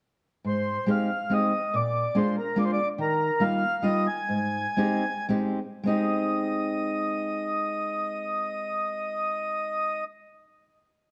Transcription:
0, 0, Header, 1, 3, 480
1, 0, Start_track
1, 0, Key_signature, -4, "major"
1, 0, Tempo, 426136
1, 496, Time_signature, 3, 2, 24, 8
1, 4324, Tempo, 469116
1, 5284, Tempo, 524017
1, 5764, Tempo, 579151
1, 7684, Tempo, 597015
1, 10492, End_track
2, 0, Start_track
2, 0, Title_t, "Accordion"
2, 0, Program_c, 0, 21
2, 531, Note_on_c, 0, 72, 68
2, 1017, Note_off_c, 0, 72, 0
2, 1022, Note_on_c, 0, 77, 57
2, 1500, Note_on_c, 0, 75, 68
2, 1501, Note_off_c, 0, 77, 0
2, 1976, Note_off_c, 0, 75, 0
2, 1978, Note_on_c, 0, 74, 77
2, 2441, Note_on_c, 0, 72, 76
2, 2450, Note_off_c, 0, 74, 0
2, 2654, Note_off_c, 0, 72, 0
2, 2679, Note_on_c, 0, 70, 58
2, 2910, Note_off_c, 0, 70, 0
2, 2913, Note_on_c, 0, 74, 72
2, 2976, Note_off_c, 0, 74, 0
2, 2981, Note_on_c, 0, 72, 50
2, 3053, Note_off_c, 0, 72, 0
2, 3076, Note_on_c, 0, 74, 90
2, 3249, Note_off_c, 0, 74, 0
2, 3395, Note_on_c, 0, 70, 75
2, 3844, Note_on_c, 0, 77, 91
2, 3865, Note_off_c, 0, 70, 0
2, 4318, Note_on_c, 0, 75, 82
2, 4340, Note_off_c, 0, 77, 0
2, 4560, Note_off_c, 0, 75, 0
2, 4564, Note_on_c, 0, 80, 82
2, 5730, Note_off_c, 0, 80, 0
2, 6237, Note_on_c, 0, 75, 58
2, 9633, Note_off_c, 0, 75, 0
2, 10492, End_track
3, 0, Start_track
3, 0, Title_t, "Steel-string acoustic guitar"
3, 0, Program_c, 1, 25
3, 501, Note_on_c, 1, 44, 46
3, 864, Note_off_c, 1, 44, 0
3, 973, Note_on_c, 1, 56, 54
3, 985, Note_on_c, 1, 60, 52
3, 992, Note_on_c, 1, 67, 59
3, 993, Note_on_c, 1, 63, 42
3, 1225, Note_off_c, 1, 56, 0
3, 1231, Note_off_c, 1, 60, 0
3, 1233, Note_off_c, 1, 63, 0
3, 1234, Note_off_c, 1, 67, 0
3, 1459, Note_on_c, 1, 56, 50
3, 1467, Note_on_c, 1, 60, 45
3, 1473, Note_on_c, 1, 63, 47
3, 1479, Note_on_c, 1, 67, 58
3, 1706, Note_off_c, 1, 56, 0
3, 1710, Note_off_c, 1, 60, 0
3, 1713, Note_off_c, 1, 63, 0
3, 1714, Note_off_c, 1, 67, 0
3, 1956, Note_on_c, 1, 46, 62
3, 2306, Note_off_c, 1, 46, 0
3, 2419, Note_on_c, 1, 56, 63
3, 2424, Note_on_c, 1, 58, 45
3, 2430, Note_on_c, 1, 62, 55
3, 2439, Note_on_c, 1, 65, 60
3, 2659, Note_off_c, 1, 56, 0
3, 2661, Note_off_c, 1, 58, 0
3, 2665, Note_off_c, 1, 62, 0
3, 2667, Note_off_c, 1, 65, 0
3, 2882, Note_on_c, 1, 56, 63
3, 2888, Note_on_c, 1, 58, 46
3, 2895, Note_on_c, 1, 62, 50
3, 2903, Note_on_c, 1, 65, 69
3, 3126, Note_off_c, 1, 56, 0
3, 3129, Note_off_c, 1, 58, 0
3, 3133, Note_off_c, 1, 62, 0
3, 3136, Note_off_c, 1, 65, 0
3, 3361, Note_on_c, 1, 51, 61
3, 3713, Note_off_c, 1, 51, 0
3, 3828, Note_on_c, 1, 55, 58
3, 3836, Note_on_c, 1, 58, 54
3, 3836, Note_on_c, 1, 63, 51
3, 3841, Note_on_c, 1, 65, 69
3, 4076, Note_off_c, 1, 55, 0
3, 4079, Note_off_c, 1, 63, 0
3, 4080, Note_off_c, 1, 58, 0
3, 4082, Note_off_c, 1, 65, 0
3, 4307, Note_on_c, 1, 55, 52
3, 4310, Note_on_c, 1, 58, 47
3, 4319, Note_on_c, 1, 63, 55
3, 4322, Note_on_c, 1, 65, 73
3, 4548, Note_off_c, 1, 58, 0
3, 4549, Note_off_c, 1, 55, 0
3, 4554, Note_off_c, 1, 63, 0
3, 4554, Note_off_c, 1, 65, 0
3, 4782, Note_on_c, 1, 44, 54
3, 5151, Note_off_c, 1, 44, 0
3, 5273, Note_on_c, 1, 56, 59
3, 5278, Note_on_c, 1, 60, 64
3, 5287, Note_on_c, 1, 63, 64
3, 5290, Note_on_c, 1, 67, 74
3, 5515, Note_off_c, 1, 56, 0
3, 5518, Note_off_c, 1, 60, 0
3, 5522, Note_off_c, 1, 63, 0
3, 5522, Note_off_c, 1, 67, 0
3, 5751, Note_on_c, 1, 56, 65
3, 5756, Note_on_c, 1, 60, 58
3, 5764, Note_on_c, 1, 63, 53
3, 5766, Note_on_c, 1, 67, 70
3, 5992, Note_off_c, 1, 56, 0
3, 5995, Note_off_c, 1, 60, 0
3, 5998, Note_off_c, 1, 63, 0
3, 5999, Note_off_c, 1, 67, 0
3, 6206, Note_on_c, 1, 56, 69
3, 6225, Note_on_c, 1, 60, 63
3, 6238, Note_on_c, 1, 63, 69
3, 6250, Note_on_c, 1, 67, 68
3, 9604, Note_off_c, 1, 56, 0
3, 9621, Note_off_c, 1, 60, 0
3, 9634, Note_off_c, 1, 63, 0
3, 9646, Note_off_c, 1, 67, 0
3, 10492, End_track
0, 0, End_of_file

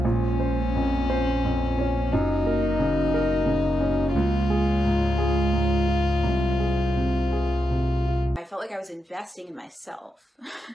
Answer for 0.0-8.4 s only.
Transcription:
0, 0, Header, 1, 5, 480
1, 0, Start_track
1, 0, Key_signature, -5, "minor"
1, 0, Tempo, 684932
1, 29, Time_signature, 6, 3, 24, 8
1, 3868, Tempo, 724638
1, 5750, End_track
2, 0, Start_track
2, 0, Title_t, "Ambient pad"
2, 0, Program_c, 0, 92
2, 0, Note_on_c, 0, 65, 67
2, 32, Note_on_c, 0, 58, 58
2, 34, Note_on_c, 0, 61, 56
2, 1480, Note_on_c, 0, 75, 56
2, 1481, Note_off_c, 0, 65, 0
2, 1483, Note_on_c, 0, 66, 58
2, 1485, Note_off_c, 0, 61, 0
2, 2900, Note_off_c, 0, 75, 0
2, 2901, Note_off_c, 0, 66, 0
2, 2902, Note_on_c, 0, 56, 55
2, 2903, Note_off_c, 0, 58, 0
2, 2904, Note_on_c, 0, 65, 54
2, 2905, Note_on_c, 0, 73, 56
2, 4336, Note_on_c, 0, 72, 47
2, 4342, Note_off_c, 0, 73, 0
2, 5750, Note_off_c, 0, 56, 0
2, 5750, Note_off_c, 0, 65, 0
2, 5750, Note_off_c, 0, 72, 0
2, 5750, End_track
3, 0, Start_track
3, 0, Title_t, "Violin"
3, 0, Program_c, 1, 40
3, 32, Note_on_c, 1, 61, 53
3, 1488, Note_on_c, 1, 63, 55
3, 1499, Note_off_c, 1, 61, 0
3, 2900, Note_off_c, 1, 63, 0
3, 2905, Note_on_c, 1, 65, 60
3, 5625, Note_off_c, 1, 65, 0
3, 5750, End_track
4, 0, Start_track
4, 0, Title_t, "Grand piano"
4, 0, Program_c, 2, 0
4, 0, Control_c, 2, 64, 127
4, 32, Note_on_c, 2, 34, 54
4, 42, Control_c, 2, 64, 0
4, 150, Control_c, 2, 64, 127
4, 278, Note_on_c, 2, 72, 37
4, 527, Note_on_c, 2, 41, 37
4, 665, Note_off_c, 2, 72, 0
4, 768, Note_on_c, 2, 72, 48
4, 912, Note_off_c, 2, 41, 0
4, 1012, Note_on_c, 2, 41, 40
4, 1154, Note_off_c, 2, 72, 0
4, 1252, Note_on_c, 2, 61, 42
4, 1393, Note_off_c, 2, 41, 0
4, 1456, Note_off_c, 2, 34, 0
4, 1485, Note_off_c, 2, 61, 0
4, 1493, Note_on_c, 2, 42, 60
4, 1495, Control_c, 2, 64, 0
4, 1608, Control_c, 2, 64, 127
4, 1728, Note_on_c, 2, 70, 47
4, 1957, Note_on_c, 2, 49, 47
4, 2097, Note_off_c, 2, 70, 0
4, 2200, Note_on_c, 2, 70, 56
4, 2331, Note_off_c, 2, 49, 0
4, 2424, Note_on_c, 2, 49, 47
4, 2573, Note_off_c, 2, 70, 0
4, 2667, Note_on_c, 2, 61, 46
4, 2806, Note_off_c, 2, 49, 0
4, 2878, Note_off_c, 2, 42, 0
4, 2904, Note_off_c, 2, 61, 0
4, 2912, Note_on_c, 2, 37, 61
4, 2914, Control_c, 2, 64, 0
4, 3048, Control_c, 2, 64, 127
4, 3154, Note_on_c, 2, 68, 47
4, 3391, Note_on_c, 2, 44, 40
4, 3532, Note_off_c, 2, 68, 0
4, 3631, Note_on_c, 2, 68, 48
4, 3774, Note_off_c, 2, 44, 0
4, 3874, Note_on_c, 2, 44, 35
4, 4011, Note_off_c, 2, 68, 0
4, 4106, Note_on_c, 2, 65, 30
4, 4248, Note_off_c, 2, 44, 0
4, 4319, Note_off_c, 2, 37, 0
4, 4341, Note_on_c, 2, 36, 37
4, 4342, Note_off_c, 2, 65, 0
4, 4353, Control_c, 2, 64, 0
4, 4481, Control_c, 2, 64, 127
4, 4582, Note_on_c, 2, 68, 26
4, 4822, Note_on_c, 2, 48, 26
4, 4967, Note_off_c, 2, 68, 0
4, 5063, Note_on_c, 2, 68, 30
4, 5209, Note_off_c, 2, 48, 0
4, 5311, Note_on_c, 2, 48, 24
4, 5451, Note_off_c, 2, 68, 0
4, 5555, Note_on_c, 2, 65, 24
4, 5696, Note_off_c, 2, 48, 0
4, 5750, Note_off_c, 2, 36, 0
4, 5750, Note_off_c, 2, 65, 0
4, 5750, End_track
5, 0, Start_track
5, 0, Title_t, "Sub bass"
5, 0, Program_c, 3, 38
5, 31, Note_on_c, 3, 34, 53
5, 1490, Note_on_c, 3, 30, 58
5, 1501, Note_off_c, 3, 34, 0
5, 2906, Note_on_c, 3, 37, 58
5, 2916, Note_off_c, 3, 30, 0
5, 4344, Note_on_c, 3, 36, 50
5, 4353, Note_off_c, 3, 37, 0
5, 5750, Note_off_c, 3, 36, 0
5, 5750, End_track
0, 0, End_of_file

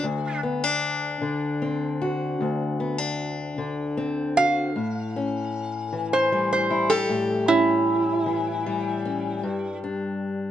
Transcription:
0, 0, Header, 1, 3, 480
1, 0, Start_track
1, 0, Tempo, 782269
1, 25, Time_signature, 12, 3, 24, 8
1, 6447, End_track
2, 0, Start_track
2, 0, Title_t, "Resonator guitar played with a steel bar"
2, 0, Program_c, 0, 25
2, 0, Note_on_c, 0, 66, 95
2, 245, Note_off_c, 0, 66, 0
2, 2682, Note_on_c, 0, 77, 111
2, 3729, Note_off_c, 0, 77, 0
2, 3762, Note_on_c, 0, 72, 75
2, 3987, Note_off_c, 0, 72, 0
2, 4004, Note_on_c, 0, 72, 78
2, 4228, Note_off_c, 0, 72, 0
2, 4232, Note_on_c, 0, 69, 80
2, 4578, Note_off_c, 0, 69, 0
2, 4591, Note_on_c, 0, 64, 91
2, 6002, Note_off_c, 0, 64, 0
2, 6447, End_track
3, 0, Start_track
3, 0, Title_t, "Steel-string acoustic guitar"
3, 0, Program_c, 1, 25
3, 0, Note_on_c, 1, 50, 62
3, 20, Note_on_c, 1, 38, 71
3, 265, Note_on_c, 1, 59, 55
3, 391, Note_off_c, 1, 59, 0
3, 391, Note_on_c, 1, 62, 47
3, 737, Note_off_c, 1, 50, 0
3, 745, Note_on_c, 1, 50, 63
3, 993, Note_on_c, 1, 60, 54
3, 1236, Note_on_c, 1, 66, 65
3, 1463, Note_off_c, 1, 38, 0
3, 1476, Note_on_c, 1, 38, 68
3, 1709, Note_off_c, 1, 62, 0
3, 1718, Note_on_c, 1, 59, 57
3, 1830, Note_off_c, 1, 59, 0
3, 1830, Note_on_c, 1, 62, 49
3, 2186, Note_off_c, 1, 50, 0
3, 2196, Note_on_c, 1, 50, 61
3, 2430, Note_off_c, 1, 60, 0
3, 2438, Note_on_c, 1, 60, 60
3, 2671, Note_off_c, 1, 66, 0
3, 2682, Note_on_c, 1, 66, 62
3, 2883, Note_off_c, 1, 60, 0
3, 2885, Note_off_c, 1, 66, 0
3, 2908, Note_off_c, 1, 62, 0
3, 2911, Note_off_c, 1, 38, 0
3, 2911, Note_off_c, 1, 50, 0
3, 2919, Note_on_c, 1, 45, 73
3, 3167, Note_on_c, 1, 61, 58
3, 3636, Note_on_c, 1, 52, 64
3, 3879, Note_on_c, 1, 55, 56
3, 4114, Note_on_c, 1, 64, 65
3, 4232, Note_off_c, 1, 64, 0
3, 4232, Note_on_c, 1, 67, 58
3, 4346, Note_off_c, 1, 45, 0
3, 4353, Note_on_c, 1, 45, 75
3, 4588, Note_off_c, 1, 61, 0
3, 4596, Note_on_c, 1, 61, 58
3, 5060, Note_off_c, 1, 52, 0
3, 5068, Note_on_c, 1, 52, 63
3, 5308, Note_off_c, 1, 55, 0
3, 5316, Note_on_c, 1, 55, 58
3, 5548, Note_off_c, 1, 61, 0
3, 5556, Note_on_c, 1, 61, 58
3, 5757, Note_off_c, 1, 52, 0
3, 5761, Note_off_c, 1, 61, 0
3, 5787, Note_off_c, 1, 67, 0
3, 5788, Note_off_c, 1, 45, 0
3, 5788, Note_on_c, 1, 43, 70
3, 6036, Note_on_c, 1, 62, 57
3, 6447, Note_off_c, 1, 43, 0
3, 6447, Note_off_c, 1, 55, 0
3, 6447, Note_off_c, 1, 62, 0
3, 6447, End_track
0, 0, End_of_file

